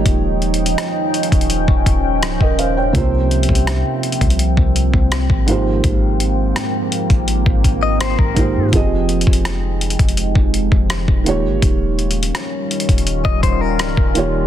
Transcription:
Already playing: felt piano D#3 A#3 F4 G4 C#5, ambient pad F3 C#4 D#4 G5
0.06 808-style bass D#1, kick, closed hi-hat
0.42 closed hi-hat
0.54 closed hi-hat
0.66 closed hi-hat
0.78 cross-stick, closed hi-hat
1.14 closed hi-hat
1.23 closed hi-hat
1.32 808-style bass D#1, kick, closed hi-hat
1.41 closed hi-hat
1.50 closed hi-hat
1.68 808-style bass D#1, kick
1.86 808-style bass D#1, kick, closed hi-hat
2.23 808-style bass C#1, cross-stick, closed hi-hat
2.41 808-style bass D#1, felt piano A#4 D#5, kick
2.59 felt piano C5 F5, closed hi-hat
2.77 felt piano C#5 G5
2.93 808-style bass C2, felt piano C3 A#3 F4 G4, ambient pad F3 A#3 C4, kick, closed hi-hat
2.98 felt piano C5
3.31 closed hi-hat
3.43 closed hi-hat
3.49 808-style bass C2, kick
3.55 closed hi-hat
3.67 cross-stick, closed hi-hat
4.03 closed hi-hat
4.12 closed hi-hat
4.21 808-style bass C2, kick, closed hi-hat
4.30 closed hi-hat
4.39 closed hi-hat
4.57 808-style bass C2, kick
4.76 closed hi-hat
4.94 808-style bass C2, kick
5.12 cross-stick, closed hi-hat
5.30 808-style bass G#1, kick
5.46 felt piano G#2 D#3 A#3 F4 G4, ambient pad A#3, closed hi-hat
5.51 felt piano C5
5.84 808-style bass G#1, kick, closed hi-hat
6.20 closed hi-hat
6.56 cross-stick, closed hi-hat
6.92 closed hi-hat
7.10 808-style bass G#1, kick, closed hi-hat
7.28 closed hi-hat
7.46 808-style bass G#1, kick
7.64 808-style bass G#1, kick, closed hi-hat
7.83 clean electric guitar D#5
8.01 clean electric guitar C5, cross-stick, closed hi-hat
8.19 808-style bass G#1, clean electric guitar A#4, kick
8.35 felt piano G#2 D#3 A#3 F4 G4, kick, closed hi-hat
8.40 felt piano C5
8.55 808-style bass G#2
8.72 808-style bass F1, felt piano F3 C4 G4 G#4, ambient pad F3 G#3 D#4 G5, kick, closed hi-hat
8.76 felt piano D#5
9.09 closed hi-hat
9.21 closed hi-hat
9.27 808-style bass F1, kick
9.33 closed hi-hat
9.45 cross-stick, closed hi-hat
9.81 closed hi-hat
9.90 closed hi-hat
9.99 808-style bass F1, kick, closed hi-hat
10.09 closed hi-hat
10.17 closed hi-hat
10.35 808-style bass F1, kick
10.54 closed hi-hat
10.72 808-style bass F1, kick
10.90 cross-stick, closed hi-hat
11.08 808-style bass D#1, kick
11.24 felt piano D#3 A#3 F4 G4, ambient pad D#3 G3 C#4 F4, closed hi-hat
11.29 felt piano C#5
11.45 808-style bass G1
11.62 808-style bass D#1, kick, closed hi-hat
11.99 closed hi-hat
12.11 closed hi-hat
12.23 closed hi-hat
12.35 cross-stick, closed hi-hat
12.71 closed hi-hat
12.80 closed hi-hat
12.89 808-style bass D#1, kick, closed hi-hat
12.98 closed hi-hat
13.07 closed hi-hat
13.25 808-style bass D#1, clean electric guitar D#5, kick
13.43 808-style bass D#1, clean electric guitar C5, kick, closed hi-hat
13.61 clean electric guitar A#4
13.79 808-style bass C#1, cross-stick, closed hi-hat
13.97 808-style bass D#1, kick
14.14 felt piano D#3 A#3 F4 G4, closed hi-hat
14.18 felt piano C#5

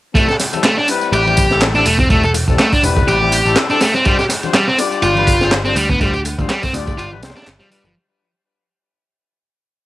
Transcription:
0.15 brass ensemble G3 C4 E4 A4, distorted electric guitar A3, kick, ride, tambourine, high bongo
0.28 distorted electric guitar A4, snare, tambourine
0.39 snare, open hi-hat, ride, tambourine, high conga
0.53 brass ensemble G3 C4 E4 A4, ride, tambourine, high bongo, low conga
0.64 distorted electric guitar A3, snare, clap, ride, tambourine
0.77 distorted electric guitar D4, snare, high bongo, high conga
0.88 brass ensemble G3 C4 E4 B4, open hi-hat, ride, tambourine
1.01 tambourine
1.12 picked electric bass A1, distorted electric guitar G4, ride, tambourine, high bongo, high conga
1.26 brass ensemble G3 C4 E4 G4, ride, low conga
1.37 kick, open hi-hat, ride, tambourine, high bongo
1.50 brass ensemble G3 C4 E4 A4, snare, tambourine, high conga
1.61 snare, clap, ride, tambourine
1.74 brass ensemble G3 C4 E4 A4, distorted electric guitar D4, tambourine, high bongo
1.86 picked electric bass E1, distorted electric guitar A3, open hi-hat, ride, tambourine
1.99 distorted electric guitar C4, kick, tambourine, high bongo, high conga
2.10 brass ensemble G3 C4 E4 A4, distorted electric guitar A3, kick, ride, tambourine
2.23 distorted electric guitar A4, ride, tambourine
2.34 open hi-hat, ride, tambourine, high bongo, high conga
2.47 picked electric bass E1, brass ensemble G3 C4 E4 A4, kick, tambourine, low conga
2.59 distorted electric guitar A3, snare, clap, ride, tambourine
2.72 distorted electric guitar D4, kick, open hi-hat, high conga
2.83 picked electric bass E1, brass ensemble G3 C4 E4 B4, open hi-hat, ride, tambourine
2.97 kick, tambourine, high bongo
3.08 picked electric bass A1, distorted electric guitar G4, ride, tambourine, high conga
3.20 brass ensemble G3 C4 E4 G4, high bongo, low conga
3.32 open hi-hat, ride, tambourine
3.45 picked electric bass A1, brass ensemble G3 C4 E4 A4, tambourine, high conga
3.56 snare, clap, ride, tambourine, high bongo
3.70 brass ensemble G3 C4 E4 A4, distorted electric guitar D4, tambourine
3.81 distorted electric guitar A3, snare, open hi-hat, ride, tambourine
3.94 distorted electric guitar C4, snare, tambourine, high conga
4.05 distorted electric guitar G3, brass ensemble G3 D4 F4 C5, kick, ride, tambourine
4.18 distorted electric guitar G4, snare, tambourine, high bongo
4.29 snare, open hi-hat, ride, tambourine, high conga
4.43 brass ensemble G3 D4 F4 C5, ride, tambourine, high bongo, low conga
4.54 distorted electric guitar G3, snare, clap, ride, tambourine
4.67 distorted electric guitar C4, snare, high conga
4.79 brass ensemble G3 D4 F4 D5, open hi-hat, ride, tambourine, high bongo
4.92 tambourine
5.02 picked electric bass G1, distorted electric guitar F4, ride, tambourine, high bongo, high conga
5.15 brass ensemble G3 D4 F4 B4, ride, low conga
5.27 kick, open hi-hat, ride, tambourine
5.41 brass ensemble G3 D4 F4 C5, snare, tambourine, high bongo, high conga
5.51 snare, clap, ride, tambourine
5.65 brass ensemble G3 D4 F4 C5, distorted electric guitar C4, tambourine, high bongo
5.76 picked electric bass D2, distorted electric guitar G3, open hi-hat, ride, tambourine
5.90 distorted electric guitar B3, kick, tambourine, high conga
6.01 distorted electric guitar G3, brass ensemble G3 D4 F4 C5, kick, ride, tambourine, high bongo
6.13 distorted electric guitar G4, ride, tambourine
6.25 open hi-hat, ride, tambourine, high bongo, high conga
6.38 picked electric bass D2, brass ensemble G3 D4 F4 C5, kick, tambourine, low conga
6.49 distorted electric guitar G3, snare, clap, ride, tambourine
6.62 distorted electric guitar C4, kick, open hi-hat, tambourine, high bongo, high conga
6.73 picked electric bass D2, brass ensemble G3 D4 F4 D5, open hi-hat, ride, tambourine
6.87 kick, tambourine, high bongo
6.98 picked electric bass G1, distorted electric guitar F4, ride, tambourine, high conga
7.11 brass ensemble G3 D4 F4 B4, low conga
7.22 picked electric bass C2, brass ensemble G3 D4 F4 C5, snare, open hi-hat, ride, tambourine, high bongo
7.30 snare, ride
7.36 distorted electric guitar D4, snare, ride, tambourine, high conga
7.42 snare, ride
7.47 picked electric bass G1, snare, clap, ride, tambourine, high bongo
7.60 distorted electric guitar G3, brass ensemble G3 D4 F4 C5, snare, tambourine
7.71 brass ensemble G3 D4 F4 B4, distorted electric guitar G3, open hi-hat, ride, tambourine
7.84 picked electric bass G1, distorted electric guitar F3, tambourine, high bongo, high conga

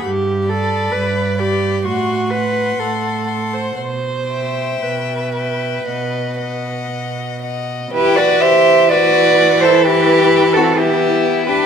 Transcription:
0.03 cello G2, viola G4
0.48 viola A4, violin D5 B5
0.92 cello G2, viola B4
1.38 viola G4, violin D5 B5
1.85 cello A2, viola F#4, violin F#5 C6
2.30 viola B4, violin F#5 C6
2.78 cello A2, viola A4
3.27 violin F#5 C6
3.53 viola C5
3.77 cello B2, viola C5
4.31 violin E5 G5
4.82 cello B2, viola B4
5.33 violin E5 G5
5.84 cello B2, violin D#5 F#5
6.39 violin D#5 F#5
6.89 cello B2
7.42 violin D#5 F#5
7.91 viola E3, violin E4 G4, cello B4
8.16 violin F#4 B4, cello D5
8.40 violin G4 C5, cello E5
8.89 violin F#4 B4, cello D5
9.61 violin E4 A4, cello C5
9.83 violin E4 G4, cello B4
10.53 violin F#4, cello A4
10.57 violin C4
10.77 violin E4, cello G4
10.82 violin B3
11.47 violin D4 G4, cello B4

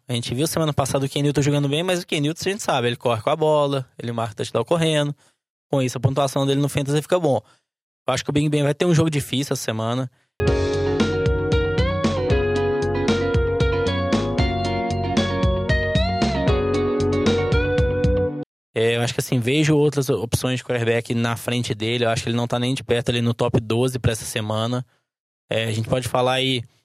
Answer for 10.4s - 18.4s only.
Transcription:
Already playing: lead electric guitar G#4
10.45 fingered electric bass F#1, analog synth pad D#3 C#4 F#4, grand piano C#4 D#4 F#4 A#4, clean electric guitar C#4 F#4 A#4, kick, closed hi-hat, crash
10.73 fingered electric bass F#1, muted clean electric guitar stroke, closed hi-hat
10.86 clean electric guitar C#4 F#4 A#4
10.99 fingered electric bass F#1, lead electric guitar A#4, muted clean electric guitar stroke, snare, closed hi-hat
11.13 clean electric guitar C#4 F#4 A#4
11.26 fingered electric bass F#1, muted clean electric guitar stroke, kick, closed hi-hat
11.39 muted clean electric guitar stroke
11.52 fingered electric bass F#1, lead electric guitar A#4, muted clean electric guitar stroke, kick, closed hi-hat
11.65 muted clean electric guitar stroke
11.78 fingered electric bass F#2, lead electric guitar C#5, kick, closed hi-hat
11.91 muted clean electric guitar stroke
12.04 fingered electric bass F#1, muted clean electric guitar stroke, snare, closed hi-hat
12.17 clean electric guitar C#4 F#4 A#4, lead electric guitar B4
12.28 fingered electric bass F#1, analog synth pad C#3 B3 F4, grand piano B3 C#4 F4 G#4, clean electric guitar C#4 F4 B4, lead electric guitar G#4, kick, closed hi-hat
12.43 muted clean electric guitar stroke
12.55 clean electric guitar C#4 F4 B4, closed hi-hat
12.82 fingered electric bass F#1, muted clean electric guitar stroke, closed hi-hat
12.95 clean electric guitar C#4 F4 B4
13.08 fingered electric bass F#1, lead electric guitar A#4, snare, closed hi-hat
13.21 clean electric guitar C#4 F4 B4
13.34 fingered electric bass F#1, muted clean electric guitar stroke, kick, closed hi-hat
13.47 muted clean electric guitar stroke
13.60 fingered electric bass F#1, lead electric guitar A#4, muted clean electric guitar stroke, kick, closed hi-hat
13.73 clean electric guitar C#4 F4 B4
13.86 fingered electric bass F#2, clean electric guitar C#4 F4 B4, lead electric guitar C#5, closed hi-hat
13.99 muted clean electric guitar stroke
14.12 fingered electric bass G#1, grand piano B3 C#4 F4 G#4, snare, closed hi-hat
14.25 muted clean electric guitar stroke
14.37 fingered electric bass F#1, analog synth pad F#3 A#3 A#4, grand piano A#3 C#4 F4 F#4, clean electric guitar C#4 F4 A#4, lead electric guitar F5, kick, closed hi-hat
14.51 muted clean electric guitar stroke
14.65 clean electric guitar C#4 F4 A#4, closed hi-hat
14.90 fingered electric bass F#1, muted clean electric guitar stroke, closed hi-hat
15.04 clean electric guitar C#4 F4 A#4
15.16 fingered electric bass F#1, lead electric guitar C#5, snare, closed hi-hat
15.30 clean electric guitar C#4 F4 A#4
15.43 fingered electric bass F#1, muted clean electric guitar stroke, kick, closed hi-hat
15.57 muted clean electric guitar stroke
15.69 fingered electric bass F#1, lead electric guitar D#5, muted clean electric guitar stroke, kick, closed hi-hat
15.83 muted clean electric guitar stroke
15.95 fingered electric bass F#2, lead electric guitar F5, kick, closed hi-hat
16.09 muted clean electric guitar stroke
16.21 fingered electric bass C#2, muted clean electric guitar stroke, snare, closed hi-hat
16.35 clean electric guitar C#4 F4 A#4, lead electric guitar D#5
16.46 fingered electric bass F#1, analog synth pad D3 B3 F#4, grand piano B3 C#4 D4 F#4, clean electric guitar D4 F#4 C#5, lead electric guitar G#4, kick, closed hi-hat
16.61 muted clean electric guitar stroke
16.74 clean electric guitar D4 F#4 C#5, closed hi-hat
17.00 fingered electric bass F#1, muted clean electric guitar stroke, closed hi-hat
17.13 clean electric guitar D4 F#4 C#5, closed hi-hat
17.25 fingered electric bass F#1, lead electric guitar A#4, snare, closed hi-hat
17.38 clean electric guitar D4 F#4 C#5
17.52 fingered electric bass F#1, lead electric guitar B4, muted clean electric guitar stroke, kick, closed hi-hat
17.65 muted clean electric guitar stroke
17.78 fingered electric bass F#1, muted clean electric guitar stroke, kick, closed hi-hat
17.91 muted clean electric guitar stroke
18.04 fingered electric bass F#2, kick, closed hi-hat
18.17 muted clean electric guitar stroke

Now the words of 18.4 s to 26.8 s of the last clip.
É, eu acho que assim, vejo outras opções de quarterback na frente dele. Eu acho que ele não tá nem de perto ali no top 12 para essa semana. É, a gente pode falar aí